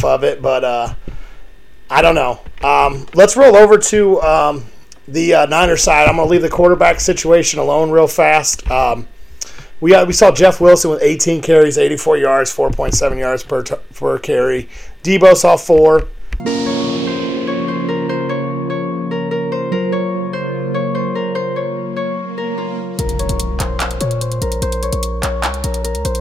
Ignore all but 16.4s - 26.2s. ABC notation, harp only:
X:1
M:4/4
L:1/8
Q:1/4=147
K:Bbm
V:1 name="Harp"
B d2 c2 d c B | c d2 d2 B B c | B d2 c2 d c B | c d2 d2 B F z |
B d2 c2 d c B | c d2 d2 B B c |]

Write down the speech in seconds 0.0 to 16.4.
of it. But uh, I don't know. Um, let's roll over to um, the uh, Niner side. I'm going to leave the quarterback situation alone real fast. Um, we, uh, we saw Jeff Wilson with 18 carries, 84 yards, 4.7 yards per, t- per carry. Deebo saw four.